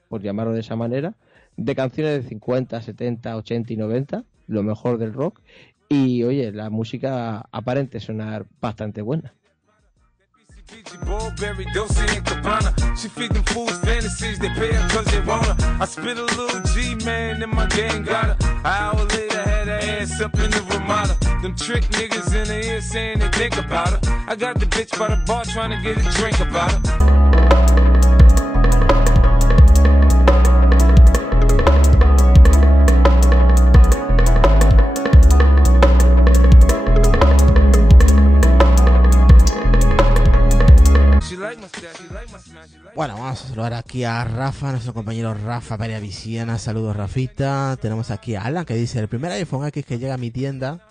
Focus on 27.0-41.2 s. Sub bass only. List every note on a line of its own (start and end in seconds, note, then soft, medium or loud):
27.00 27.32 C#2 loud
27.33 28.36 B1 loud
28.54 28.88 E1 loud
28.89 29.57 D#1 loud
29.58 30.09 C#2 loud
30.11 31.13 B1 medium
31.32 31.65 E1 loud
31.66 32.14 C#2 medium
32.14 32.35 C2 medium
32.35 32.86 C#2 loud
32.87 33.90 B1 loud
34.09 34.43 E1 loud
34.44 34.79 G#1 medium
35.13 35.64 C#2 medium
35.65 36.68 B1 loud
36.87 37.20 E1 loud
37.21 37.90 C#2 loud
37.91 38.41 C#2 loud
38.43 39.46 B1 loud
39.64 39.98 E1 loud
39.99 40.67 D#1 medium
40.68 41.19 C#2 medium